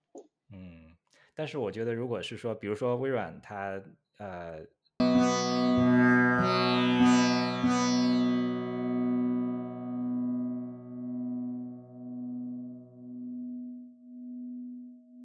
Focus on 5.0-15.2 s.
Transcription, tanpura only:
Already playing: B2 F#3 B3
5.15 B3
5.77 B2
6.38 F#3
7.00 B3
7.63 B3

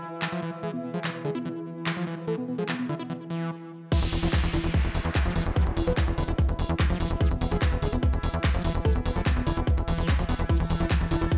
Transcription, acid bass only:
0.22 E3
0.32 F3
0.43 E3
0.63 E3
0.94 F3
1.04 E3
1.25 D3
1.35 E4
1.45 E3
1.86 E3
1.97 F3
2.07 E3
2.27 E3
2.58 F3
2.69 E3
2.89 D3
2.99 E4
3.10 E3
3.30 E3
3.92 E3
4.23 F3
4.33 E3
4.53 D3
4.64 E4
4.74 E3
5.15 E3
5.25 F3
5.36 E3
5.56 E3
5.87 F3
5.97 E3
6.18 D3
6.28 E4
6.38 E3
6.80 E3
6.90 F3
7.00 E3
7.21 E3
7.51 F3
7.62 E3
7.82 D3
7.93 E4
8.03 E3
8.44 E3
8.54 F3
8.64 E3
8.85 E3
9.16 F3
9.26 E3
9.47 D3
9.57 E4
9.67 E3
9.88 E3
10.08 E4
10.19 F3
10.29 B3
10.39 E3
10.49 E3
10.80 F3
10.91 E3
11.11 D3
11.21 E4
11.32 E3

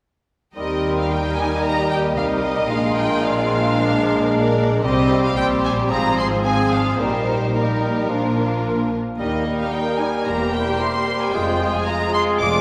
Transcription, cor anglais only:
0.56 A#4
4.84 G4
5.37 G4
5.92 G#4
6.46 G#4
7.00 A#4
7.55 A#4
8.10 A#4
9.19 A#4
9.46 A#4
9.73 A#4
9.99 A#4
10.26 A#4
10.52 A#4
10.79 A#4
11.07 A#4
11.34 G#4
11.60 G#4
11.86 G#4
12.13 G#4
12.41 G#4

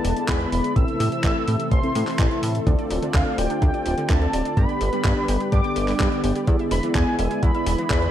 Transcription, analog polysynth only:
Already playing: B3 E4 G#4 D5
0.16 B3 E4 G#4 D5
0.28 B3 E4 G#4 D5
0.52 B3 E4 G#4 D5
0.76 E4
1.12 C4 E4 A4 E5
1.47 C4 E4 A4 E5
1.83 C4 E4 A4 E5
1.95 C4 E4 A4 E5
2.31 C4 E4 A4 E5
2.67 C4 F4 A4 D5
3.02 C4 F4 A4 D5
3.38 C4 F4 A4 D5
3.74 C4 F4 A4 D5
3.98 C4 F4 A4 D5
4.09 C4 F4 A4 D5
4.33 C4 F4 A4 D5
4.57 B3 D4 G4 D5
4.93 B3 D4 G4 D5
5.28 D4 D5
5.64 B3 D4 G4 D5
5.88 B3 D4 G4 D5
6.00 B3 D4 G4 D5
6.24 B3 D4 G4 D5
6.47 B3 E4 G#4 D5
6.83 B3 E4 G#4 D5
7.19 B3 G#4 D5
7.55 B3 E4 G#4 D5
7.79 B3 E4 G#4 D5
7.90 B3 E4 G#4 D5

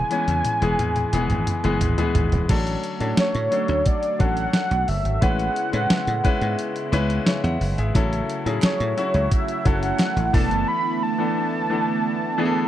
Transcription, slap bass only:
0.28 E2
0.62 E1
0.79 E2
1.13 E1
1.30 G#1
1.64 F#1
1.81 G#1
2.15 G#1
2.32 E1
2.49 A1
3.01 A2
3.18 muted slap bass stroke
3.35 A2
3.69 D2
4.20 A1
4.71 B1
4.88 F#1
5.05 G#1
5.22 A1
5.73 A2
5.90 muted slap bass stroke
6.07 A2
6.41 G#2
6.92 C#2
7.44 E2
7.61 F#1
7.78 G#1
7.95 A1
8.46 A2
8.63 muted slap bass stroke
8.80 A2
9.14 C#2
9.66 F#1
10.16 A1
10.34 E1
10.50 F#1

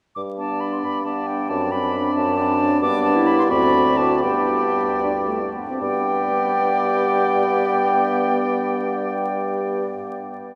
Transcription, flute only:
0.15 D6
0.38 A5
0.60 B5
0.73 C6
0.82 B5
1.04 A5
1.27 G5
1.49 A5
1.71 B5
2.15 A5
2.81 D6
3.04 A5
3.26 B5
3.39 C6
3.49 B5
3.97 A5
4.22 G5
5.81 G5

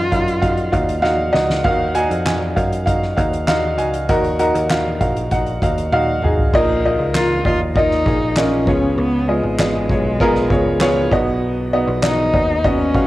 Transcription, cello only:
Already playing: F4
7.14 F4
7.45 F4
7.75 D#4
8.36 C#4
8.98 B3
9.28 G#3
12.05 D#4
12.65 C#4

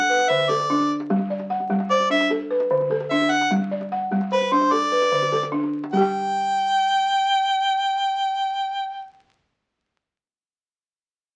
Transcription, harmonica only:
Already playing: F#5
0.28 E5
0.49 D5
1.90 D5
2.11 E5
3.10 E5
3.31 F#5
4.33 B4
4.52 C5
4.72 D5
5.93 G5

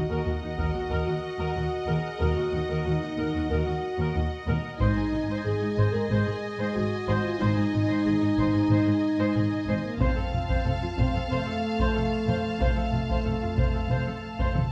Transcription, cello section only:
0.10 D#2
0.26 D#2
0.42 D#2
0.59 D#2
0.75 D#2
0.91 D#2
1.07 D#2
1.39 D#2
1.55 D#2
1.88 D#2
2.21 D#2
2.36 D#2
2.52 D#2
2.69 D#2
2.85 D#2
3.02 D#2
3.18 D#2
3.35 D#2
3.50 D#2
3.66 D#2
3.98 D#2
4.15 D#2
4.47 D#2
4.80 G#2
4.96 G#2
5.12 G#2
5.28 G#2
5.44 G#2
5.61 G#2
5.77 G#2
5.93 G#2
6.09 G#2
6.26 G#2
6.58 G#2
6.75 G#2
7.08 G#2
7.41 G#2
7.56 G#2
7.73 G#2
7.89 G#2
8.06 G#2
8.22 G#2
8.38 G#2
8.54 G#2
8.71 G#2
8.86 G#2
9.19 G#2
9.36 G#2
9.68 G#2
10.00 F2
10.17 F2
10.33 F2
10.49 F2
10.66 F2
10.82 F2
10.98 F2
11.15 F2
11.30 F2
11.47 F2
11.79 F2
11.95 F2
12.27 F2
12.60 F2
12.76 F2
12.93 F2
13.09 F2
13.25 F2
13.42 F2
13.57 F2
13.74 F2
13.90 F2
14.06 F2
14.39 F2
14.55 F2

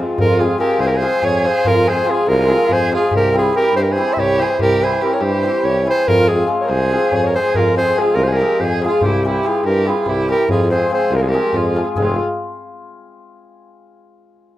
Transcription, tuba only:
0.19 F2
0.79 C2
1.23 F2
1.66 F2
2.27 C2
2.69 F2
3.13 C2
3.74 G2
4.17 C2
4.60 C2
5.21 G2
5.64 C2
6.07 F2
6.69 C2
7.12 F2
7.55 F2
8.16 C2
8.60 F2
9.02 C2
9.64 G2
10.06 C2
10.49 F2
11.10 C2
11.53 F2
11.96 F1

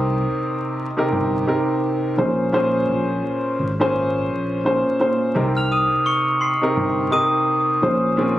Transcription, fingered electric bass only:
Already playing: C2
1.12 G1
2.18 A#1
2.89 A#1
3.59 G#1
4.30 A#1
5.36 C2
6.77 G1
7.83 A#1

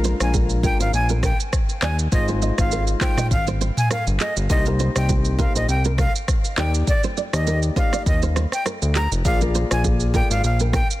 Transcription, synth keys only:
Already playing: G#3 D4 F4 A#4
0.20 G#3 D4 F4 A#4
0.63 G#3 D4 F4 A#4
2.12 G#3 D#4 F4 C5
2.58 G#3 D#4 F4 C5
3.01 G#3 D#4 F4 C5
4.49 A#3 D#4 G4 C5
4.95 A#3 D#4 G4 C5
5.38 A#3 D#4 G4 C5
6.57 A#3 D#4 G4 D5
7.33 A#3 D#4 G4 D5
7.76 A#3 D#4 G4 D5
9.25 A#3 F4 G#4 D5
9.71 A#3 F4 G#4 D5
10.14 A#3 F4 G#4 D5

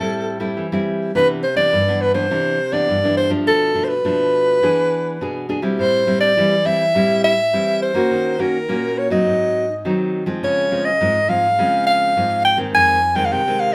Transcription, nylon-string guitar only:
0.00 A2 G3 C4 E4
0.40 G3 C4 E4
0.57 E3
0.72 G3 C4 E4
1.15 C3 E3 B3 D4
1.56 E3 B3 D4
1.73 G2
1.88 E3 B3 D4
2.14 E3 B3 D4
2.31 C3 E3 B3 D4
2.72 E3 B3 D4
2.89 G2
3.04 E3 B3 D4
3.30 F3 A3 D4
3.47 B2
3.74 F3 A3 D4
4.05 B2 F3 A3 D4
4.63 E3 B3 D4 G#4
5.21 B2 B3 D4 G#4
5.49 B3 D4 G#4
5.62 G3 C4 E4
5.79 A2
6.07 G3 C4 E4
6.37 E3 G3 C4 E4
6.65 G3 C4 E4
6.95 A2 G3 C4 E4
7.53 E3 G3 C4 E4
7.94 A#3 C#4 F#4
8.11 D#3
8.39 A#3 C#4 F#4
8.69 A#2 A#3 C#4 F#4
9.10 F#3 C4 D#4
9.27 G#2
9.85 D#3 F#3 C4 D#4
10.26 F3 G#3 C4
10.43 C#3
10.71 F3 G#3 C4
11.01 G#2 F3 G#3 C4
11.29 F3 G#3 C4
11.59 C#3 F3 G#3 C4
12.17 G#2 F3 G#3 C4
12.57 D#3 G#3 C4
12.74 F2
13.15 D#3 G#3 C4
13.32 C3
13.47 D#3 G#3 C4

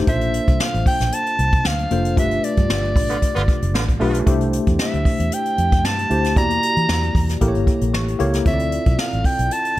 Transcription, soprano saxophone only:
0.09 E5
0.61 F5
0.87 G5
1.14 A5
1.67 F5
2.19 E5
2.44 D5
4.81 E5
5.34 G5
5.85 A5
6.38 A#5
8.47 E5
8.99 F5
9.26 G5
9.52 A5

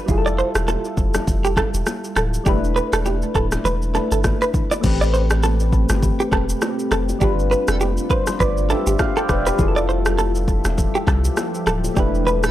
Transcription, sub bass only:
0.08 F1
0.55 E1
0.97 F1
1.27 F1
1.74 E1
2.16 D1
2.46 E1
2.93 E1
3.35 D1
3.65 E1
4.12 G1
4.84 A1
5.90 G1
6.32 E1
6.92 F1
7.21 G1
7.68 F1
8.40 G1
8.87 G1
9.29 E1
9.59 F1
10.65 E1
11.07 C2
11.67 D1
11.97 E1
12.43 D1

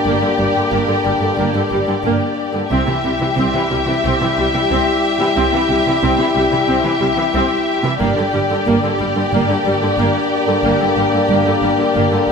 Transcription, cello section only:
0.04 G2
0.21 G2
0.38 G2
0.55 G2
0.71 G2
0.87 G2
1.04 G2
1.21 G2
1.36 G2
1.54 G2
1.71 G2
1.86 G2
2.03 G2
2.54 G2
2.70 C3
2.87 C3
3.03 C3
3.19 C3
3.36 C3
3.53 C3
3.70 C3
3.86 C3
4.04 C3
4.20 C3
4.37 C3
4.54 C3
4.70 C3
5.19 C3
5.36 C3
5.53 C3
5.69 C3
5.86 C3
6.03 C3
6.18 C3
6.36 C3
6.52 C3
6.68 C3
6.84 C3
7.01 C3
7.17 C3
7.34 C3
7.84 C3
8.00 G2
8.17 G2
8.33 G2
8.50 G2
8.66 G2
8.83 G2
8.99 G2
9.15 G2
9.32 G2
9.49 G2
9.66 G2
9.83 G2
9.98 G2
10.47 G2
10.64 G2
10.80 G2
10.96 G2
11.13 G2
11.29 G2
11.46 G2
11.62 G2
11.79 G2
11.96 G2
12.13 G2

